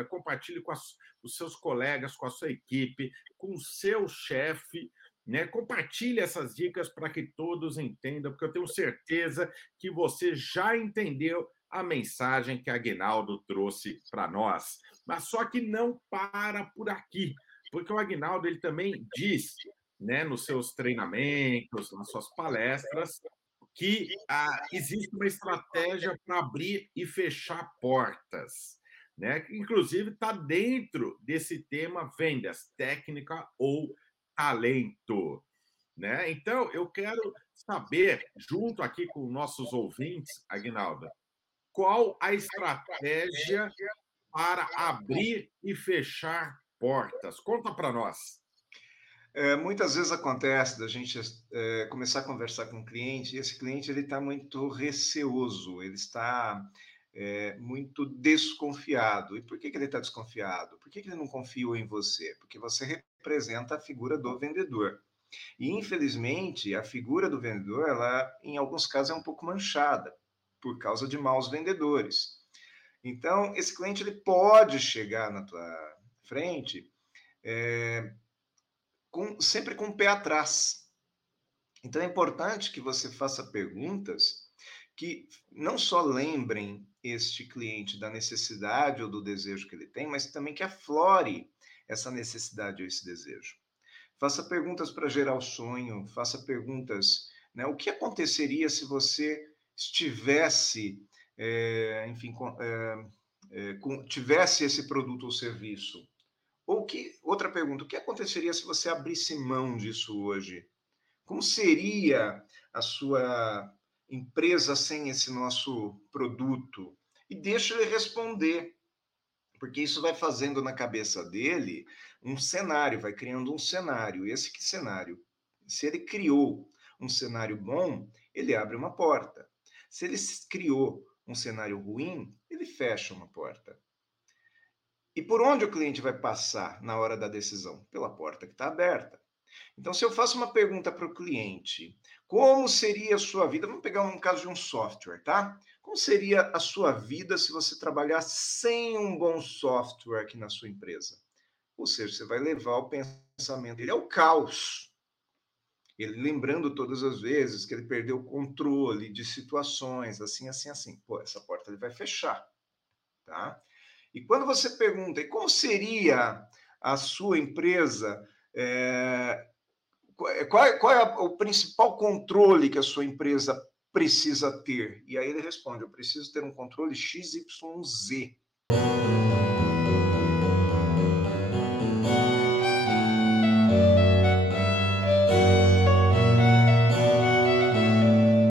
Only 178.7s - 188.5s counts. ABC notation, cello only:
X:1
M:12/8
L:1/8
Q:3/8=74
K:Bm
V:1 name="Cello" clef=bass
B,, A,, G,, E,, F,, E,, F,, E,, F,, G,, B,, A,, | B,,3 A,,3 F,,3 G,,3 | F,,3 ^A,,3 B,,3 =A,,3 |]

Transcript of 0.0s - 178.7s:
compartilhe com as, os seus colegas, com a sua equipe, com o seu chefe, né? Compartilhe essas dicas para que todos entendam, porque eu tenho certeza que você já entendeu a mensagem que a Aguinaldo trouxe para nós. Mas só que não para por aqui, porque o Aguinaldo ele também diz né, nos seus treinamentos, nas suas palestras, que ah, existe uma estratégia para abrir e fechar portas, né? Inclusive está dentro desse tema vendas, técnica ou talento, né? Então eu quero saber, junto aqui com nossos ouvintes, Aguinalda, qual a estratégia para abrir e fechar portas? Conta para nós. É, muitas vezes acontece da gente é, começar a conversar com um cliente e esse cliente ele está muito receoso, ele está é, muito desconfiado. E por que, que ele está desconfiado? Por que, que ele não confiou em você? Porque você representa a figura do vendedor. E infelizmente a figura do vendedor, ela em alguns casos é um pouco manchada por causa de maus vendedores. Então esse cliente ele pode chegar na tua frente é, com, sempre com o pé atrás. Então é importante que você faça perguntas que não só lembrem este cliente da necessidade ou do desejo que ele tem, mas também que aflore essa necessidade ou esse desejo. Faça perguntas para gerar o sonho, faça perguntas, né? O que aconteceria se você estivesse, é, enfim, é, é, com, tivesse esse produto ou serviço? Ou que outra pergunta, o que aconteceria se você abrisse mão disso hoje? Como seria a sua empresa sem esse nosso produto? E deixa ele responder, porque isso vai fazendo na cabeça dele um cenário, vai criando um cenário. Esse que cenário? Se ele criou um cenário bom, ele abre uma porta. Se ele criou um cenário ruim, ele fecha uma porta. E por onde o cliente vai passar na hora da decisão? Pela porta que está aberta. Então, se eu faço uma pergunta para o cliente, como seria a sua vida? Vamos pegar um caso de um software, tá? Como seria a sua vida se você trabalhar sem um bom software aqui na sua empresa? Ou seja, você vai levar o pensamento dele ao caos. Ele lembrando todas as vezes que ele perdeu o controle de situações, assim, assim, assim. Pô, essa porta ele vai fechar, tá? E quando você pergunta, e como seria a sua empresa? É, qual, qual, é o principal controle que a sua empresa precisa ter? E aí ele responde: eu preciso ter um controle XYZ.